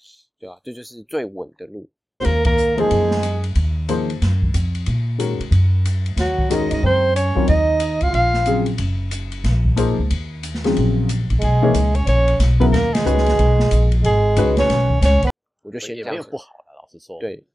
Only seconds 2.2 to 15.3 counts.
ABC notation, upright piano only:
X:1
M:4/4
L:1/8
Q:"Swing" 1/4=183
K:Ebdor
V:1 name="Upright piano"
z3 [F,B,EAc]3 z2 | z2 [F,B,EAc] z4 z | z2 [E,A,DGB] z4 z | z2 [E,A,DGB]3 z2 [G,CFBd] |
z6 [D,G,CFA] z | z6 [F,B,EAc] z | z3 [D,G,CFA]3 z2 | [K:G#m] z [E,A,DGc] z4 z [C,F,B,EA] |
z2 [D,G,CFB]3 z3 | z2 [D,G,CFB]3 z3 |]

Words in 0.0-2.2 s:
对吧、这就是最稳的路。